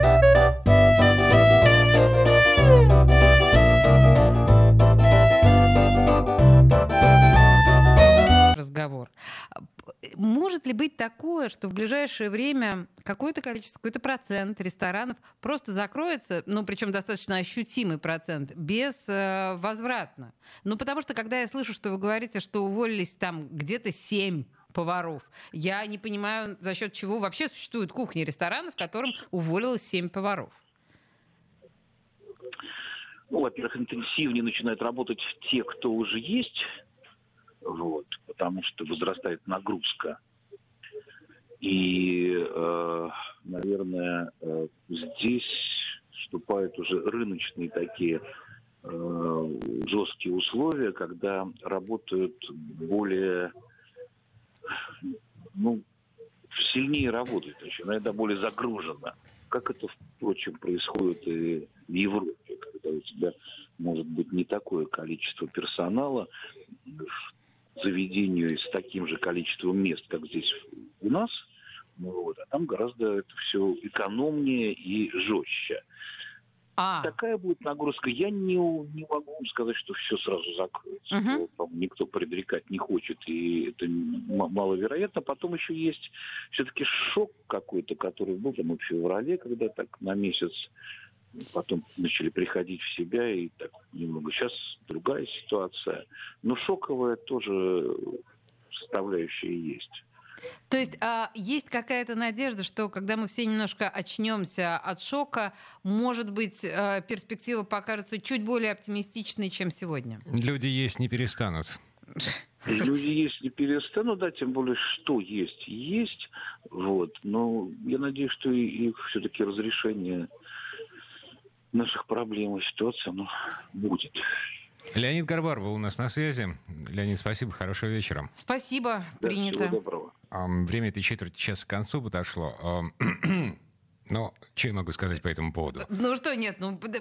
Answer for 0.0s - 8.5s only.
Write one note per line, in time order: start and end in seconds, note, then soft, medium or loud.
0.00 0.47 B1 medium
0.00 0.14 E3 medium
0.00 0.14 B3 loud
0.00 0.14 D4 loud
0.00 0.14 G4 loud
0.00 0.22 E5 loud
0.22 0.34 C#5 loud
0.35 0.46 E3 loud
0.35 0.46 B3 loud
0.35 0.46 D4 loud
0.35 0.46 G4 loud
0.35 0.46 D5 loud
0.66 0.92 G1 medium
0.66 0.87 G3 medium
0.66 0.87 B3 medium
0.66 0.87 E4 medium
0.66 0.87 G4 medium
0.66 1.03 E5 medium
0.98 1.25 G1 medium
0.98 1.09 G3 medium
0.98 1.09 B3 medium
0.98 1.10 E4 medium
0.98 1.10 G4 medium
0.98 1.19 D5 medium
1.18 1.29 B3 medium
1.18 1.30 E4 medium
1.18 1.30 G4 medium
1.18 1.34 D5 medium
1.29 1.57 A1 medium
1.29 1.41 G3 medium
1.29 1.41 B3 loud
1.29 1.42 E4 loud
1.29 1.41 G4 loud
1.29 1.67 E5 loud
1.49 1.61 B3 medium
1.49 1.62 E4 medium
1.49 1.62 G4 medium
1.62 2.38 A#1 medium
1.62 1.82 F3 medium
1.62 1.82 G#3 medium
1.62 1.82 D4 medium
1.62 1.82 F4 medium
1.62 1.82 A#4 medium
1.66 1.99 D5 medium
1.94 2.05 F3 medium
1.94 2.05 G#3 loud
1.94 2.05 D4 medium
1.94 2.05 F4 medium
1.94 2.05 A#4 loud
1.98 2.15 C5 medium
2.13 2.24 D4 medium
2.13 2.25 F4 medium
2.13 2.25 A#4 medium
2.13 2.27 C5 medium
2.25 2.36 F3 medium
2.25 2.36 G#3 medium
2.25 2.36 D4 loud
2.25 2.37 F4 loud
2.25 2.37 A#4 loud
2.25 2.75 D5 medium
2.45 2.57 D4 soft
2.45 2.57 F4 medium
2.45 2.57 A#4 medium
2.57 3.34 C2 loud
2.57 2.78 C3 medium
2.57 2.78 G3 medium
2.57 2.78 B3 medium
2.57 2.78 E4 medium
2.57 2.78 G4 medium
2.89 3.00 C3 medium
2.89 3.00 G3 loud
2.89 3.00 B3 medium
2.89 3.00 E4 loud
2.89 3.01 G4 loud
3.08 3.20 B3 medium
3.08 3.20 E4 medium
3.08 3.20 G4 medium
3.08 3.56 D5 medium
3.21 3.32 C3 medium
3.21 3.32 G3 medium
3.21 3.32 B3 medium
3.21 3.32 E4 loud
3.21 3.32 G4 loud
3.40 3.53 B3 medium
3.40 3.52 E4 medium
3.40 3.52 G4 medium
3.52 3.78 A#1 medium
3.52 3.73 D3 medium
3.52 3.73 F3 medium
3.52 3.73 A#3 medium
3.52 3.73 D4 medium
3.52 3.73 G#4 medium
3.52 4.05 E5 medium
3.84 4.11 C2 medium
3.84 3.95 D3 loud
3.84 3.95 F3 medium
3.84 3.95 A#3 medium
3.84 3.95 D4 loud
3.84 3.95 G#4 medium
4.03 4.14 A#3 soft
4.03 4.15 D4 medium
4.03 4.15 G#4 medium
4.15 4.43 A#1 medium
4.15 4.27 D3 medium
4.15 4.27 F3 medium
4.15 4.27 A#3 medium
4.15 4.27 D4 loud
4.15 4.27 G#4 loud
4.34 4.47 A#3 soft
4.34 4.47 D4 medium
4.34 4.47 G#4 medium
4.47 5.24 A1 medium
4.47 4.68 E3 medium
4.47 4.68 G3 medium
4.47 4.68 C4 medium
4.47 4.68 E4 medium
4.47 4.68 A4 medium
4.79 4.90 E3 medium
4.79 4.91 G3 medium
4.79 4.91 C4 loud
4.79 4.91 E4 loud
4.79 4.91 A4 loud
4.98 5.11 C4 medium
4.98 5.11 E4 medium
4.98 5.11 A4 medium
4.98 5.48 E5 medium
5.11 5.22 E3 loud
5.11 5.22 G3 loud
5.11 5.23 C4 loud
5.11 5.23 E4 loud
5.11 5.23 A4 loud
5.30 5.43 C4 soft
5.30 5.43 E4 medium
5.30 5.42 A4 medium
5.42 6.19 G1 medium
5.42 5.64 D3 medium
5.42 5.64 F3 medium
5.42 5.64 B3 medium
5.42 5.64 D4 medium
5.42 5.64 G4 medium
5.42 5.96 F5 medium
5.75 5.86 D3 loud
5.75 5.86 F3 loud
5.75 5.86 B3 medium
5.75 5.86 D4 loud
5.75 5.86 G4 loud
5.95 6.06 B3 medium
5.95 6.06 D4 medium
5.95 6.06 G4 medium
6.06 6.17 D3 medium
6.06 6.18 F3 loud
6.06 6.18 B3 loud
6.06 6.18 D4 loud
6.06 6.18 G4 loud
6.26 6.39 B3 medium
6.26 6.39 D4 medium
6.26 6.38 G4 medium
6.38 6.64 C2 loud
6.38 6.58 C3 medium
6.38 6.59 E3 medium
6.38 6.59 G3 medium
6.38 6.59 C4 medium
6.38 6.59 E4 medium
6.38 6.59 A4 medium
6.69 6.97 D2 medium
6.69 6.81 C3 medium
6.69 6.81 E3 medium
6.69 6.82 G3 loud
6.69 6.82 C4 loud
6.69 6.82 E4 loud
6.69 6.82 A4 loud
6.89 7.01 G3 medium
6.89 7.01 C4 medium
6.89 7.02 E4 medium
6.89 7.01 A4 medium
6.89 7.37 G5 loud
7.01 7.28 C2 medium
7.01 7.13 C3 loud
7.01 7.13 E3 medium
7.01 7.13 G3 loud
7.01 7.13 C4 loud
7.01 7.13 E4 loud
7.01 7.13 A4 loud
7.22 7.34 G3 medium
7.22 7.34 C4 medium
7.22 7.34 E4 medium
7.22 7.33 A4 medium
7.33 7.59 B1 loud
7.33 7.54 B2 medium
7.33 7.54 F#3 medium
7.33 7.54 A3 medium
7.33 7.54 D#4 medium
7.33 7.54 F#4 medium
7.33 7.86 A5 medium
7.65 7.92 C2 medium
7.65 7.77 B2 loud
7.65 7.77 F#3 loud
7.65 7.77 A3 medium
7.65 7.77 D#4 loud
7.65 7.77 F#4 loud
7.85 7.96 A3 medium
7.85 7.96 D#4 medium
7.85 7.96 F#4 medium
7.96 8.24 D#2 medium
7.96 8.08 B2 loud
7.96 8.08 F#3 loud
7.96 8.17 F#3 medium
7.96 8.08 A3 loud
7.96 8.08 D#4 loud
7.96 8.08 F#4 loud
7.96 8.20 D#5 loud
8.16 8.28 G3 medium
8.16 8.29 A3 medium
8.16 8.29 D#4 medium
8.16 8.28 F#4 medium
8.16 8.29 E5 loud
8.28 8.54 E2 medium
8.28 8.49 E3 medium
8.28 8.54 B3 medium
8.28 8.49 B3 medium
8.28 8.49 D4 medium
8.28 8.50 G4 medium
8.28 8.54 F#5 loud